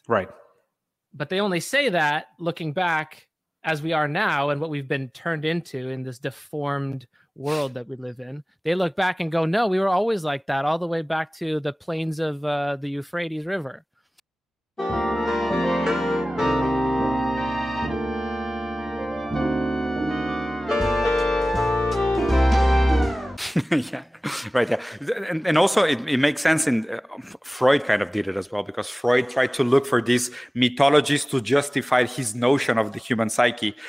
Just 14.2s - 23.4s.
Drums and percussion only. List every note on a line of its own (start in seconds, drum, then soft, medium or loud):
20.81 open hi-hat soft
21.18 closed hi-hat soft
21.41 open hi-hat soft
21.55 open hi-hat soft
21.91 closed hi-hat soft
22.15 open hi-hat soft
22.29 open hi-hat soft
22.52 snare medium
22.52 ride medium
22.89 open hi-hat soft
23.02 open hi-hat soft